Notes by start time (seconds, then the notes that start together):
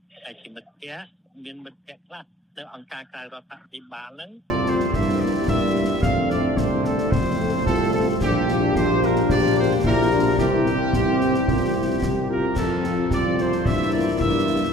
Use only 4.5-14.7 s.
Already playing: C2 F3 C4 F4 D5
4.66 A3 C4 F4 C5, snare
4.80 snare
4.93 G2 G3 A#3 E4 E5, concert bass drum, snare
5.20 A#3 E4 D5
5.47 G2 E4 E5, concert bass drum, snare
5.76 A#3 E4
6.01 F2 A3 C4 D4 F5, concert bass drum, snare
6.29 A3 C4 A4 D5, snare
6.56 C2 C5, concert bass drum, snare
6.83 A3 C4 A4, snare
6.98 snare
7.10 F2 C4 C5, concert bass drum, snare
7.40 A3 C4 A4
7.65 C2 F4 A4, concert bass drum, snare
7.93 A3 C4 A4
8.21 A#1 G3 A#3 D4 G4, concert bass drum, snare, crash
8.48 snare
8.75 A#1 C5, concert bass drum, snare
9.02 A#4, snare
9.16 snare
9.30 A#1 A#3 D4 G4 D5, concert bass drum, snare
9.58 C5
9.84 A#1 A#3 D4 E4 G4 A#4, concert bass drum, snare
10.13 D4
10.37 C2 E3 G3 C4 E4 G4, concert bass drum, snare
10.66 snare
10.93 C2 C4, concert bass drum, snare
11.21 snare
11.34 snare
11.48 C2 F4, concert bass drum, snare
11.76 E4
12.02 C2 G4, concert bass drum, snare
12.30 F4 A#4
12.56 F2 F3 C4 A4, concert bass drum, snare, crash
12.84 F3 C4 F4, snare
13.11 C2 F4 D5, concert bass drum, snare
13.38 F3 C4 F4 C5, snare
13.52 snare
13.65 G2 E3 A#3 E4 E5, concert bass drum, snare
13.92 A#3 E4 D5
14.19 G2 E5, concert bass drum, snare
14.48 A#3 E4